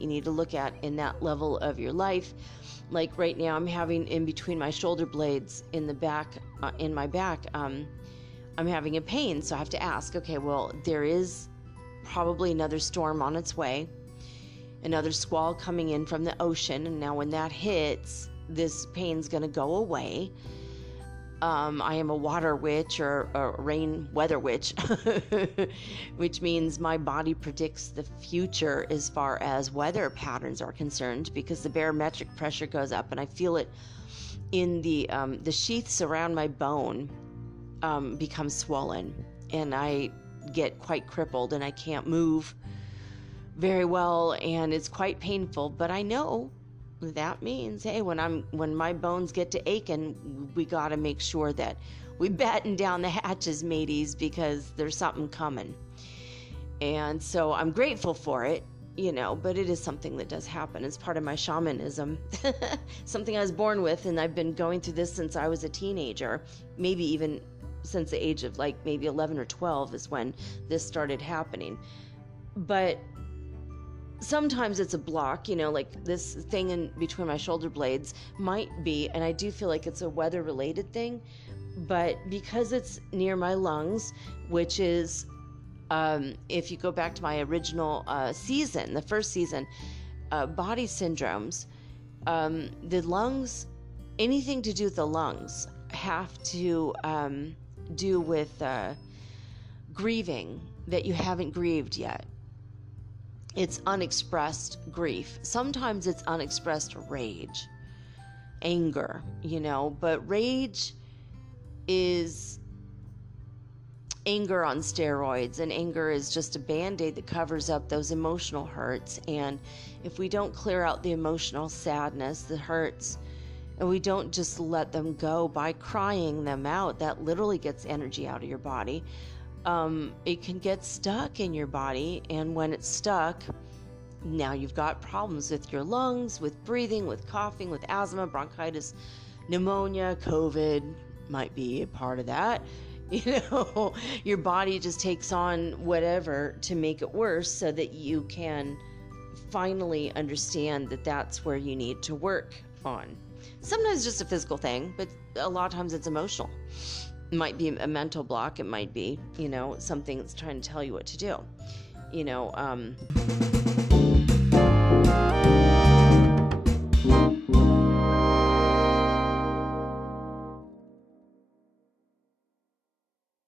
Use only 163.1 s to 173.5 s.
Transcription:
163.15 A#2, snare
163.28 snare
163.40 snare
163.52 B2, snare, hi-hat pedal
163.66 snare
163.77 snare
163.90 D2 D3 F3 G#3 C4 D4, kick, crash
164.14 kick
164.28 C2, kick, snare, hi-hat pedal, ride
164.52 D3 F3 G#3 C4 D4 F4 G#4 D5, snare, ride
164.66 G#1
164.90 D3 F3 G#3 C4 F4
165.03 A#1 G#3 C4 D4 F4 G#4 C5 F5, kick, snare, hi-hat pedal, ride
165.29 A#3 D#4 G4 A#4 D5 G5, ride
165.43 C2 D#3 G3 A#3 C4 D4, kick, ride
165.83 C#2, hi-hat pedal
165.97 snare
166.09 D#3 G3 A#3 C4 D#4, snare
166.24 D2, floor tom
166.37 floor tom
166.51 muted upright bass stroke, floor tom
166.65 D#2, snare, hi-hat pedal
166.93 kick, crash
167.04 C3 G3
167.09 C2 C3 G3 A#3 D4 D#4 A#4 D#5 G5 C6, kick, snare
167.16 D#4
167.48 C3 G3
167.53 C2 C3 G3 A#3 D#4 G4 A#4 D#5 G5 C6, kick, crash
167.57 C4 D#4
167.62 C5
167.70 D#5
167.80 G5
167.89 C6
168.00 D#6
168.12 G6

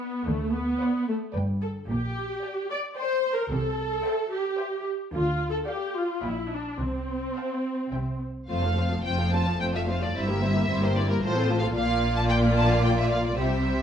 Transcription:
Already playing: B3 D5 G5
0.27 D2 A3
0.54 B3
0.81 C5 D5 F#5
1.08 A3
1.34 G1 G2 B4 D5 G5
1.62 A4
1.89 A#1 A#2 G4
2.43 D5 G5
2.71 D5
2.97 C5 D5 G5
3.35 A#4
3.51 C2 C3 A4
4.05 C5 E5 G5
4.33 G4
4.59 C5 E5 G5
5.14 D2 D3 F4
5.51 A4
5.67 G4 D5 F5
5.96 F4
6.23 A#1 A#2 E4 D5 F5 G5
6.52 D4
6.79 C2 C3 C4
7.36 F5 A5
7.92 C2 C3 E5 G5
8.49 F1 F2 A3 C4 F4 C5 F5
8.63 F3 A3 A4 F5
8.77 A3 C4 F4 C5
8.91 F3 A3 A4 F5
9.04 F1 F2 A3 C4 F4 C5 G5
9.19 F3 A3 A4 F5
9.32 A3 C4 F4 C5 A5
9.47 F3 A3 A4 F5
9.60 F1 F2 A3 C4 F4 C5 G5
9.74 F3 A3 A4 E5 F5
9.87 A3 C4 F4 C5 F5
10.01 F3 A3 A4 D5 F5
10.15 G1 G2 G3 C4 E4 C5 E5
10.28 A#3 E4 G4 A#4
10.42 G3 C4 E4 C5
10.55 A#3 E4 G4 A#4
10.69 G1 G2 G3 C4 E4 C5
10.82 A#3 E4 G4 A#4 C5
10.96 G3 C4 E4 C5 D5
11.09 A#3 E4 G4 A#4
11.23 A1 A2 A3 F4 A4 C5
11.35 C4 F4 A4
11.49 A3 F4 A4 C5
11.59 C4 A4 F5
11.63 F4 A4
11.75 A#1 A#2 A#3 F4 D5 F5
12.16 A5
12.29 G5
12.56 A5
12.71 F5
12.84 G5
12.98 E5
13.11 F5
13.26 D5
13.38 C2 C3 G3 C4 G4 C5 E5

